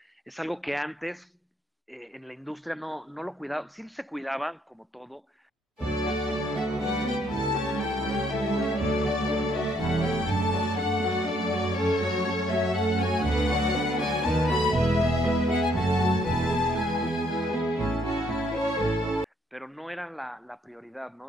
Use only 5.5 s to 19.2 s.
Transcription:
5.81 cello section D2, double bass section D2, viola section F#3 D4, violin section A4 D5
6.06 viola section A3 F#4, violin section F#4 F#5
6.31 viola section F#3 D4, violin section A4 D5
6.56 viola section A3 F#4, violin section F#4 E5 F#5
6.81 viola section G3 D4, violin section B4 D5 F#5
7.05 viola section B3, violin section G4 B4 G5
7.30 double bass section C#2, cello section C#2, viola section G3 E4, violin section A4 A5
7.55 viola section A3 C#4, violin section G4 C#5
7.81 viola section G3 E4, violin section A4 G5
8.06 viola section A3 C#4, violin section G4 C#5
8.30 viola section G3 E4, violin section A4 E5
8.56 viola section A3 C#4, violin section G4 C#5
8.80 cello section D2, double bass section D2, viola section F#3 D4, violin section A4 D5
9.06 viola section A3 F#4, violin section F#4 D5
9.30 viola section F#3 D4, violin section A4
9.54 viola section A3 F#4, violin section F#4 D5 E5
9.79 double bass section E1, cello section E2, viola section G3 C#4, violin section E4 A4 F#5
10.04 viola section A3 E4, violin section G4 C#5 G5
10.27 double bass section F#1, cello section F#2, viola section A3 D4, violin section A4 A5
10.53 viola section F#3 A3, violin section F#4 D5
10.78 viola section A3 D4, violin section A4 F#5
11.03 viola section F#3 A3, violin section F#4 D5
11.27 viola section A3 D4, violin section A4 D5
11.52 viola section F#3 A3, violin section F#4 D5
11.76 viola section A3 C#4, violin section A4 C#5
12.01 viola section F#3 A3, violin section F#4 C#5
12.26 viola section A3 C#4, violin section A4
12.51 viola section F#3 A3, violin section F#4 C#5 E5
12.76 viola section A3 C#4, violin section A4 F#5
13.00 viola section F#3 A3, violin section F#4 C#5 G#5
13.24 double bass section D2, cello section D2, viola section D3 B3, violin section D4 B4 F#5
13.50 viola section F#3 D4, violin section F#4 D5
13.75 viola section D3 B3, violin section D4 B4
14.00 viola section F#3 D4, violin section F#4 D5 G#5
14.24 cello section D#2, double bass section D#2, viola section D#3 B3, violin section D#4 B4 A5
14.50 viola section F#3 A3, violin section F#4 A4 B5
14.75 double bass section E1, cello section E2, viola section G#3 E4, violin section B4 E5
15.01 viola section B3 G#4, violin section G#4 E5
15.25 viola section G#3 E4, violin section B4
15.50 viola section B3 G#4, violin section G#4 E5 F#5
15.63 violin section G#5
15.75 double bass section F#1, cello section F#2, viola section A3 C#4, violin section F#4 A4 A5
16.01 viola section F#3 A3, violin section F#4 A4
16.26 double bass section E1, cello section E2, viola section G#3 E4, violin section G#4 B4 A5
16.52 viola section B3 G#4, violin section E4 G#4
16.77 viola section G#3 E4, violin section G#4 B4 G#5
17.03 viola section B3 G#4, violin section E4 G#4
17.28 viola section G#3 E4, violin section G#4 B4
17.53 viola section B3 G#4, violin section E4 G#4
17.78 double bass section A1, cello section A2, viola section C#4 E4, violin section A5
18.04 viola section C#4 E4, violin section F#4 A5
18.29 double bass section A1, cello section A2, viola section C#4 E4, violin section E4 A5
18.53 viola section C#4 E4, violin section C#5 A5
18.78 double bass section A1, cello section A2, viola section C#4 E4, violin section A4 A5
19.03 viola section C#4 E4, violin section A5

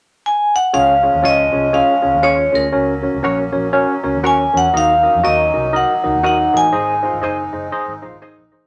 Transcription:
0.26 vibraphone G#5
0.56 vibraphone F#5
0.73 fingered electric bass C#2, accordion F3 G#3 C#4, tine electric piano C#4 F4 G#4 C#5, vibraphone F5
1.03 tine electric piano C#4 F4 G#4 C#5
1.14 fingered electric bass D#2
1.23 fingered electric bass C#2, tine electric piano C#4 F4 G#4 C#5, clean electric guitar F4 G#4 C#5, vibraphone D#5
1.52 fingered electric bass C2, tine electric piano C#4 F4 G#4 C#5
1.73 tine electric piano C#4 F4 G#4 C#5, vibraphone F5
2.02 fingered electric bass C#2, tine electric piano C#4 F4 G#4 C#5
2.14 fingered electric bass D#2
2.23 tine electric piano C#4 F4 G#4 C#5, clean electric guitar F4 G#4 C#5, vibraphone C#5
2.52 fingered electric bass D2, tine electric piano C#4 F4 G#4 C#5, vibraphone A#4
2.72 fingered electric bass C#2, accordion F#3 A#3, tine electric piano C#4 F#4 A#4 C#5
3.02 tine electric piano C#4 F#4 A#4 C#5
3.14 fingered electric bass C#2
3.23 fingered electric bass A#1, tine electric piano C#4 F#4 A#4 C#5, clean electric guitar F#4 A#4 C#5
3.52 fingered electric bass A#1, tine electric piano C#4 F#4 A#4 C#5
3.73 tine electric piano C#4 F#4 A#4 C#5
4.03 fingered electric bass C#2, tine electric piano C#4 F#4 A#4 C#5
4.14 fingered electric bass D#2
4.23 tine electric piano C#4 F#4 A#4, clean electric guitar F#4 A#4 C#5, vibraphone G#5
4.53 fingered electric bass E2, tine electric piano C#4 F#4 A#4 C#5
4.57 vibraphone F#5
4.74 fingered electric bass D#2, accordion D#3 D#4, tine electric piano D#4 F#4 A#4 D#5, clean electric guitar D#4, vibraphone F5
5.03 clean electric guitar C#4, tine electric piano D#4 F#4 A#4 D#5
5.15 fingered electric bass F2
5.23 fingered electric bass D#2, clean electric guitar C#4 F#4 A#4 D#5, tine electric piano D#4 F#4 A#4 D#5, vibraphone D#5
5.54 fingered electric bass C2, tine electric piano D#4 F#4 A#4 D#5
5.73 tine electric piano D#4 F#4 A#4 D#5, vibraphone F#5
6.04 fingered electric bass C#2, tine electric piano D#4 F#4 A#4 D#5, clean electric guitar D#4
6.15 fingered electric bass D#2
6.23 tine electric piano D#4 F#4 A#4 D#5, clean electric guitar D#4 F#4 A#4 D#5, vibraphone F#5
6.53 fingered electric bass A1, tine electric piano D#4 F#4 A#4 D#5, vibraphone G#5
6.72 fingered electric bass G#1, accordion G#3 C4 D#4, tine electric piano D#4 G#4 C5 D#5, clean electric guitar G#4
7.03 tine electric piano D#4 G#4 C5 D#5, clean electric guitar F4
7.13 fingered electric bass G#1
7.22 fingered electric bass F#1, tine electric piano D#4 G#4 C5 D#5, clean electric guitar D#4 G#4 C5 D#5
7.53 fingered electric bass F#1, tine electric piano D#4 G#4 C5 D#5
7.72 tine electric piano D#4 G#4 C5 D#5
7.88 fingered electric bass G#1
8.02 fingered electric bass A#1, tine electric piano D#4 G#4 C5 D#5, clean electric guitar F4
8.13 fingered electric bass G#1
8.22 tine electric piano D#4 G#4 C5 D#5, clean electric guitar D#4 G#4 C5 D#5
8.38 fingered electric bass A#1
8.52 tine electric piano D#4 G#4 C5 D#5

